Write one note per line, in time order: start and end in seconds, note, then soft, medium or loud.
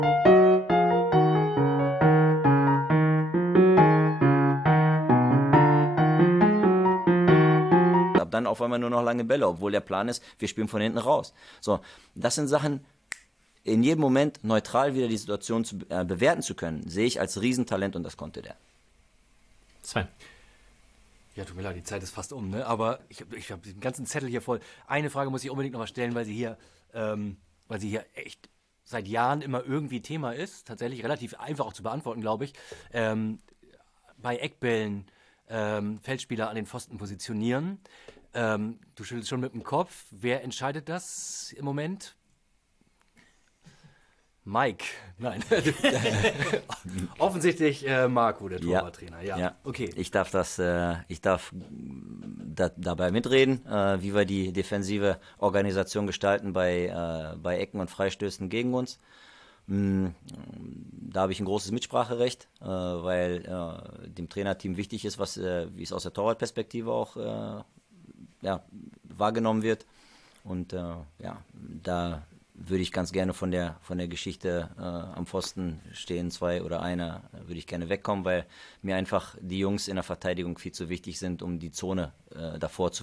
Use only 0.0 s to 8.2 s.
0.03 0.24 F5 medium
0.25 0.52 F#3 medium
0.25 0.52 F#4 medium
0.25 0.52 D#5 medium
0.69 0.97 F3 medium
0.69 0.91 G#4 medium
0.69 0.97 F5 medium
0.90 1.12 A#4 medium
1.12 1.40 D#3 medium
1.12 1.34 F#4 medium
1.12 1.98 F#5 medium
1.35 1.56 G#4 medium
1.57 1.84 C#3 medium
1.57 1.79 A#4 medium
1.79 2.01 C#5 medium
2.01 2.29 D#3 medium
2.01 3.74 A#4 medium
2.01 2.29 F#5 medium
2.44 2.72 C#3 medium
2.44 2.66 G#5 medium
2.67 3.74 A#5 medium
2.90 3.17 D#3 medium
3.34 3.55 F3 medium
3.55 3.77 F#3 medium
3.77 4.05 D#3 medium
3.77 4.05 G#4 medium
3.77 4.63 G#5 medium
4.21 4.49 C#3 medium
4.21 4.49 F4 medium
4.65 4.93 D#3 medium
4.65 5.51 D#4 medium
4.65 4.93 F#5 medium
5.09 5.31 B2 medium
5.09 5.37 G#5 medium
5.31 5.52 C#3 medium
5.53 5.80 D3 medium
5.53 7.25 F4 medium
5.53 5.81 A#5 medium
5.97 6.19 D#3 medium
5.97 6.25 F#5 medium
6.19 6.41 F3 medium
6.41 6.62 G#3 medium
6.41 6.68 G#5 medium
6.63 6.90 F#3 medium
6.85 7.12 A#5 medium
7.07 7.28 F3 medium
7.28 7.55 D#3 loud
7.28 8.13 F#4 medium
7.28 7.55 F#5 medium
7.71 7.99 F3 medium
7.71 7.93 G#5 medium
7.94 8.15 A#5 medium
8.15 8.18 F#3 loud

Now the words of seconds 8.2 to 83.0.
ab dann auf einmal nur noch lange Bälle, obwohl der Plan ist, wir spielen von hinten raus. So, das sind Sachen, in jedem Moment neutral wieder die Situation zu, äh, bewerten zu können, sehe ich als Riesentalent und das konnte der. Sven. Ja, tut mir leid, die Zeit ist fast um, ne? Aber ich habe ich hab den ganzen Zettel hier voll. Eine Frage muss ich unbedingt noch mal stellen, weil sie hier, ähm, weil sie hier echt seit Jahren immer irgendwie Thema ist. Tatsächlich relativ einfach auch zu beantworten, glaube ich. Ähm, bei Eckbällen ähm, Feldspieler an den Pfosten positionieren. Ähm, du schüttelst schon mit dem Kopf. Wer entscheidet das im Moment? Mike. Nein. Offensichtlich äh, Marco, der Torwarttrainer. Ja. Okay. Ich darf das, äh, ich darf da, dabei mitreden, äh, wie wir die defensive Organisation gestalten bei, äh, bei Ecken und Freistößen gegen uns. Mm, Da habe ich ein großes Mitspracherecht, äh, weil äh, dem Trainerteam wichtig ist, was, wie es aus der Torwartperspektive auch ja, wahrgenommen wird. Und ja, da würde ich ganz gerne von der von der Geschichte äh, am Pfosten stehen, zwei oder einer, äh, würde ich gerne wegkommen, weil mir einfach die Jungs in der Verteidigung viel zu wichtig sind, um die Zone äh, davor zu